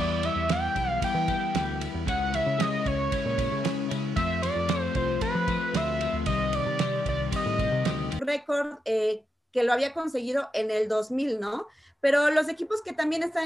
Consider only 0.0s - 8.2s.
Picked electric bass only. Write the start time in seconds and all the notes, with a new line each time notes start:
Already playing: E2
0.35 E2
0.76 B1
1.14 E3
1.54 D2
1.94 E2
2.08 C#2
2.46 C#3
2.86 C#2
3.26 A#2
3.52 C#3
3.91 C#3
4.17 F2
4.56 F2
4.95 C2
5.35 F3
5.73 D2
6.13 D2
6.27 C2
6.66 C3
7.06 C2
7.46 A2
7.72 C3
7.86 D2
8.13 D#2